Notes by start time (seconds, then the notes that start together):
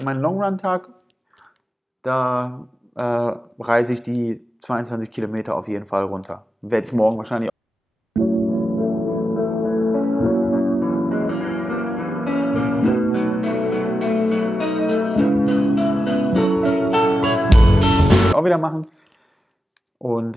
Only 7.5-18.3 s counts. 8.16 F#2 A3 E4 F#4
8.21 C#5
8.48 E3
8.78 A3
9.08 E3
9.36 A3
9.65 E3
9.94 C#4
10.21 F#2 A#3 E4 F#4
10.26 C#5
10.53 F#2
10.82 E3
11.11 G#3
11.29 A#3
11.40 E3
11.69 A#3
11.98 E3
12.26 C#4
12.55 A#3
12.83 B2 A3 D#4 F#4
12.88 B4
13.14 F#3
13.43 A3
13.72 F#3
14.01 A3
14.32 F#3
14.60 D#4
14.89 A3
15.16 C#3 G#3 C#4 E4
15.21 B4
15.48 B3
15.77 E4
16.07 B3
16.33 F#3 C#4 E4
16.38 A4
16.63 C#4 E5
16.93 A4 F#5
17.23 E4 C#5 B5
17.49 F#1 F#3 C#4 A4, kick, closed hi-hat
17.54 A4 B4
17.81 C#4 A4, closed hi-hat
17.99 F#1
18.10 F#2 A4, snare, closed hi-hat